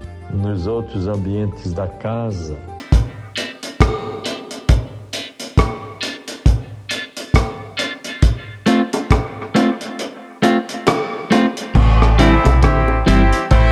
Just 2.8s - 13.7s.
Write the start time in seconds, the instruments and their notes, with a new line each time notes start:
2.92 kick, closed hi-hat
3.36 clean electric guitar G3 C4 E4, closed hi-hat
3.63 closed hi-hat
3.80 kick, cross-stick, closed hi-hat
4.25 clean electric guitar G3 C4 E4, closed hi-hat
4.51 closed hi-hat
4.69 kick, closed hi-hat
5.13 clean electric guitar G3 B3 F4, closed hi-hat
5.40 closed hi-hat
5.58 kick, cross-stick, closed hi-hat
6.01 clean electric guitar G3 B3 F4, closed hi-hat
6.28 closed hi-hat
6.46 kick, closed hi-hat
6.89 clean electric guitar G3 B3 F4, closed hi-hat
7.17 closed hi-hat
7.34 kick, cross-stick, closed hi-hat
7.77 clean electric guitar G3 B3 F4, closed hi-hat
8.04 closed hi-hat
8.22 kick, closed hi-hat
8.66 clean electric guitar A3 C4 F4, closed hi-hat
8.93 closed hi-hat, high bongo
9.11 kick, cross-stick, closed hi-hat, high bongo
9.55 clean electric guitar A3 C4 F4, closed hi-hat, low bongo
9.81 closed hi-hat
9.99 closed hi-hat
10.42 clean electric guitar A3 C4 F4, closed hi-hat, high bongo
10.69 closed hi-hat
10.87 cross-stick, closed hi-hat, high bongo
11.31 clean electric guitar A3 C4 F4, closed hi-hat, high bongo, low bongo
11.57 closed hi-hat
11.75 fingered electric bass A1, clean electric guitar C3, kick, crash
12.02 cross-stick
12.19 clean electric guitar D3 G3 C4 E4, horn section A3 C4 E4, closed hi-hat
12.45 fingered electric bass B1, clean electric guitar C3, closed hi-hat, high bongo
12.62 fingered electric bass A1, clean electric guitar D3, horn section C4 E4 G4, kick, cross-stick, closed hi-hat
12.88 high bongo
13.06 fingered electric bass G1, clean electric guitar E3 G3 C4 E4, horn section C4 E4 G4, closed hi-hat
13.33 closed hi-hat
13.51 fingered electric bass A1, horn section A3 C4 E4, kick, closed hi-hat